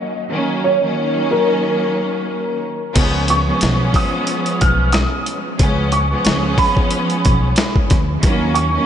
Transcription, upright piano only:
0.64 1.27 C#5 medium
1.31 2.92 A#4 medium
3.30 3.91 C#6 medium
3.96 4.57 D#6 medium
4.61 4.91 F6 medium
4.93 5.23 D#6 medium
5.92 6.54 C#6 medium
6.58 8.19 B5 medium
8.54 8.86 C#6 medium

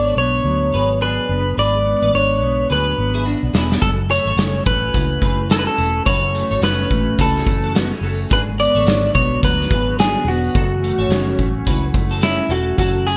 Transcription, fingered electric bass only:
0.00 0.11 G#1 medium
0.16 0.39 B1 medium
0.44 0.74 D2 medium
0.72 1.18 G#1 medium
1.29 1.52 F#1 medium
1.57 1.93 G#1 loud
2.02 2.11 A1 medium
2.14 2.42 G#1 medium
2.42 2.64 B1 loud
2.70 2.93 D2 medium
2.98 3.34 G#1 medium
3.43 3.52 B1 loud
3.53 3.76 E1 medium
3.81 4.18 F#1 loud
4.25 4.35 G#1 medium
4.36 4.59 F#1 loud
4.66 4.88 A1 medium
4.94 5.16 C#2 medium
5.21 5.67 F#1 medium
5.78 6.01 E1 medium
6.06 6.42 F#1 medium
6.51 6.60 G#1 loud
6.61 6.84 F#1 loud
6.91 7.13 A1 medium
7.19 7.41 C#2 medium
7.46 7.91 F#1 medium
8.01 8.24 F#1 medium
8.31 8.67 G#1 medium
8.75 8.84 A1 medium
8.85 9.08 G#1 medium
9.15 9.37 B1 medium
9.43 9.65 D2 medium
9.70 10.15 G#1 medium
10.25 10.48 E1 medium
10.55 10.91 F#1 loud
10.98 11.08 G#1 medium
11.09 11.32 F#1 loud
11.39 11.61 A1 medium
11.66 11.89 C#2 loud
11.94 12.39 F#1 medium
12.49 12.72 E1 medium
12.78 13.14 F#1 medium

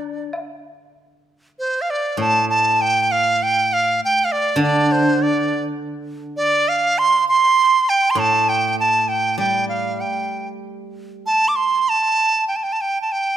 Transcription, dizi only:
0.00 0.35 D5 loud
1.59 1.83 C5 medium
1.81 1.92 F5 medium
1.90 2.20 D5 medium
2.20 2.48 A5 medium
2.49 2.83 A5 medium
2.81 3.02 G5 medium
3.02 3.13 G5 medium
3.12 3.44 F5 medium
3.43 3.75 G5 medium
3.73 4.01 F5 medium
4.05 4.26 G5 medium
4.25 4.33 F5 medium
4.32 4.60 D5 medium
4.63 4.93 D5 medium
4.92 5.24 C5 medium
5.22 5.64 D5 medium
6.37 6.70 D5 medium
6.68 7.00 F5 medium
6.98 7.27 C6 medium
7.28 7.91 C6 medium
7.89 8.12 G5 medium
8.11 8.21 C6 medium
8.20 8.50 A5 medium
8.49 8.78 G5 medium
8.80 9.02 A5 medium
9.02 9.10 A5 medium
9.08 9.39 G5 medium
9.39 9.67 G5 medium
9.69 10.02 F5 medium
10.01 10.48 G5 soft
11.26 11.50 A5 medium
11.48 11.57 D6 medium
11.56 11.90 C6 medium
11.89 12.47 A5 medium
12.48 12.58 G5 medium
12.56 12.65 A5 medium
12.63 12.74 G5 medium
12.72 12.83 A5 medium
12.81 13.01 G5 medium
13.02 13.13 A5 medium
13.12 13.37 G5 medium

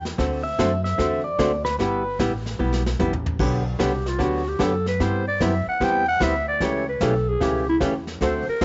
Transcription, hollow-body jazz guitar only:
0.18 0.41 D3 medium
0.18 0.41 A3 medium
0.18 0.41 C4 medium
0.18 0.41 F#4 medium
0.18 0.41 A4 medium
0.59 0.71 D3 medium
0.59 0.71 A3 medium
0.59 0.71 C4 medium
0.59 0.71 F#4 medium
0.59 0.71 A4 medium
0.98 1.21 D3 medium
0.98 1.21 A3 medium
0.98 1.21 C4 medium
0.98 1.21 F#4 medium
0.98 1.21 A4 medium
1.39 1.51 D3 medium
1.39 1.51 A3 medium
1.39 1.51 C4 medium
1.39 1.51 F#4 medium
1.39 1.51 A4 medium
1.80 2.02 G3 medium
1.80 2.02 B3 medium
1.80 2.02 E4 medium
1.80 2.02 G4 medium
2.20 2.31 G3 medium
2.20 2.31 B3 medium
2.20 2.32 E4 medium
2.20 2.32 G4 medium
2.59 2.82 G3 medium
2.59 2.82 B3 medium
2.59 2.82 E4 medium
2.59 2.82 G4 medium
3.00 3.12 G3 medium
3.00 3.11 B3 medium
3.00 3.12 E4 medium
3.00 3.12 G4 medium
3.40 3.62 D3 medium
3.40 3.62 F#3 medium
3.40 3.62 B3 medium
3.40 3.62 D4 medium
3.40 3.62 G4 medium
3.79 3.91 D3 medium
3.79 3.91 F#3 medium
3.79 3.92 B3 medium
3.79 3.92 D4 medium
3.79 3.92 G4 medium
4.19 4.42 D3 medium
4.19 4.42 F#3 medium
4.19 4.42 B3 medium
4.19 4.42 D4 medium
4.19 4.42 G4 medium
4.59 4.71 D3 medium
4.59 4.71 F#3 medium
4.59 4.72 B3 medium
4.59 4.72 D4 medium
4.59 4.72 G4 medium
5.00 5.23 C3 medium
5.00 5.23 G3 medium
5.00 5.23 B3 medium
5.00 5.23 E4 medium
5.00 5.23 G4 medium
5.41 5.52 C3 medium
5.41 5.52 G3 medium
5.41 5.53 B3 medium
5.41 5.53 E4 medium
5.41 5.53 G4 medium
5.81 6.03 C3 medium
5.81 6.03 G3 medium
5.81 6.03 B3 medium
5.81 6.03 E4 medium
5.81 6.04 G4 medium
6.20 6.32 C3 medium
6.20 6.33 G3 medium
6.20 6.33 B3 medium
6.20 6.33 E4 medium
6.20 6.33 G4 medium
6.61 6.83 C#3 medium
6.61 6.83 E3 medium
6.61 6.84 A3 medium
6.61 6.84 C#4 medium
6.61 6.84 G4 medium
7.01 7.13 C#3 medium
7.01 7.13 E3 medium
7.01 7.13 A3 medium
7.01 7.13 C#4 medium
7.01 7.13 G4 medium
7.41 7.63 C#3 medium
7.41 7.64 E3 medium
7.41 7.64 A3 medium
7.41 7.64 C#4 medium
7.41 7.64 G4 medium
7.80 7.93 C#3 medium
7.80 7.93 E3 medium
7.80 7.93 A3 medium
7.80 7.93 C#4 medium
7.80 7.93 G4 medium
8.21 8.44 D3 medium
8.21 8.44 A3 medium
8.21 8.44 C4 medium
8.21 8.44 F#4 medium
8.21 8.44 A4 medium
8.61 8.65 D3 medium
8.61 8.65 A3 medium
8.61 8.65 C4 medium

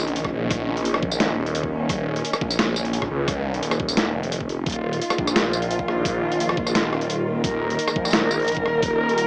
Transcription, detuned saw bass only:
0.00 0.32 A#1 medium
0.33 1.36 A#1 loud
1.38 1.88 D#1 loud
1.89 2.23 D#1 loud
2.41 3.09 A#1 medium
3.11 3.61 C#2 loud
3.62 4.13 D#1 loud
4.15 4.65 F1 medium
4.66 5.00 D#1 loud
5.19 5.87 A#1 loud
5.88 6.91 A#1 medium
6.92 7.43 D#1 loud
7.44 7.77 D#1 loud
7.96 8.64 A#1 medium
8.65 9.26 D#1 medium

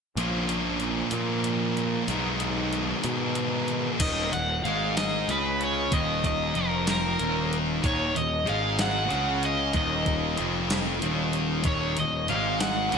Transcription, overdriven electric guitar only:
4.01 4.30 D#5 medium
4.33 4.62 F#5 medium
4.64 4.94 F5 medium
4.98 5.30 D#5 medium
5.31 5.62 B4 medium
5.64 5.92 C#5 medium
5.93 6.25 D#5 medium
6.27 6.58 D#5 medium
6.56 6.86 A#4 medium
6.91 7.57 A#4 medium
7.86 8.17 C#5 medium
8.17 8.49 D#5 medium
8.49 8.78 F5 medium
8.81 9.45 F#5 medium
9.46 9.74 D#5 medium
9.77 10.44 D#5 medium
11.67 11.96 C#5 medium
12.00 12.29 D#5 medium
12.30 12.61 F5 medium
12.61 12.98 F#5 loud

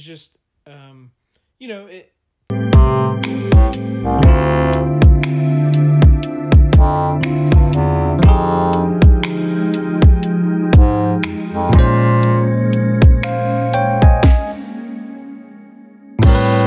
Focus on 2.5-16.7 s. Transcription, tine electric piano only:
2.50 4.17 A2 medium
2.50 4.19 G3 medium
2.50 4.21 C4 medium
2.50 4.22 B4 medium
4.19 7.17 D3 medium
4.19 7.18 C4 medium
4.25 7.20 E4 medium
4.25 7.22 F4 medium
7.21 8.22 D3 medium
7.21 8.23 C4 soft
7.21 8.24 E4 soft
7.26 8.24 F4 medium
8.19 11.67 F3 medium
8.19 11.69 D#4 medium
8.25 11.70 G4 medium
8.25 11.72 G#4 medium
11.69 14.17 A#2 medium
11.69 14.19 G#3 medium
11.75 14.20 C#4 medium
11.75 13.23 C5 medium
13.24 13.71 C5 medium
13.24 13.71 F5 medium
13.74 14.01 C#5 medium
13.74 14.01 G5 medium
14.03 14.50 D#5 medium
14.03 14.50 G#5 medium
16.19 16.67 A2 medium
16.19 16.67 G3 medium
16.25 16.67 C4 medium
16.25 16.33 A#4 medium
16.35 16.67 B4 medium

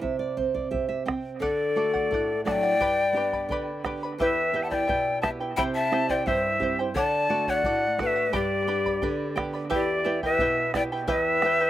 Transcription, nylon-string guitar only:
0.01 1.37 C3 medium
0.01 0.19 E5 medium
0.19 0.36 D5 medium
0.37 0.71 C4 soft
0.37 0.53 C5 medium
0.55 0.71 D5 soft
0.71 1.05 G4 medium
0.71 0.87 E5 medium
0.89 1.05 E5 medium
1.06 1.40 C4 soft
1.06 1.39 G5 medium
1.40 2.08 D3 medium
1.76 2.31 A3 soft
1.76 2.32 D4 soft
1.76 2.32 F#4 soft
2.11 2.78 A2 medium
2.45 2.74 F#3 soft
2.45 2.73 A3 soft
2.45 2.73 D4 soft
2.80 3.47 G2 medium
3.13 3.69 B3 soft
3.13 3.69 D4 soft
3.13 3.70 G4 soft
3.49 4.16 D3 medium
3.84 4.12 B3 soft
3.84 4.12 D4 soft
3.84 4.12 G4 soft
4.18 4.86 E2 medium
4.53 5.09 B3 soft
4.53 5.09 E4 soft
4.53 5.09 G4 soft
4.89 5.55 B2 medium
5.23 5.51 B3 soft
5.23 5.51 E4 soft
5.23 5.51 G4 soft
5.57 6.24 C3 medium
5.92 6.47 C4 soft
5.92 6.47 E4 soft
5.92 6.47 G4 soft
6.26 6.93 G2 medium
6.59 6.88 C4 soft
6.59 6.88 E4 soft
6.59 6.88 G4 soft
6.94 7.62 D3 medium
7.29 7.85 A3 soft
7.29 7.84 D4 soft
7.29 7.85 F#4 medium
7.65 8.31 A2 medium
7.98 8.26 A3 soft
7.98 8.26 D4 soft
7.98 8.27 F#4 soft
8.33 9.00 G2 medium
8.67 9.23 B3 soft
8.67 9.23 D4 soft
8.67 9.23 G4 soft
9.03 9.69 D3 medium
9.36 9.64 B3 soft
9.36 9.64 D4 soft
9.36 9.64 G4 soft
9.71 10.38 E2 medium
10.06 10.61 B3 soft
10.06 10.61 E4 soft
10.06 10.61 G4 medium
10.40 11.07 B2 medium
10.74 11.02 B3 soft
10.74 11.02 E4 soft
10.74 11.02 G4 soft
11.09 11.69 E2 medium
11.42 11.69 B3 soft
11.42 11.69 E4 soft
11.42 11.69 G4 soft

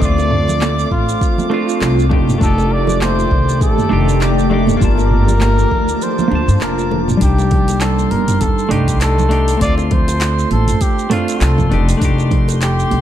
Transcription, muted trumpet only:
0.01 0.87 D5 loud
0.92 1.77 F4 loud
2.42 2.74 A4 loud
2.73 3.02 D5 loud
3.02 3.58 C5 loud
3.62 4.24 A4 loud
4.22 4.69 G4 medium
4.83 6.05 A#4 loud
6.03 6.64 C5 loud
6.63 7.09 A#4 medium
7.22 7.83 G4 loud
7.81 8.13 A4 medium
8.11 8.42 A#4 medium
8.41 8.73 A4 loud
8.71 9.01 G4 medium
9.01 9.57 A4 loud
9.62 9.75 D5 loud
9.92 10.48 C5 loud
10.52 10.83 A4 loud
10.82 11.14 G4 loud
11.12 11.44 F4 medium
11.43 11.89 A4 medium
12.63 13.01 G4 loud

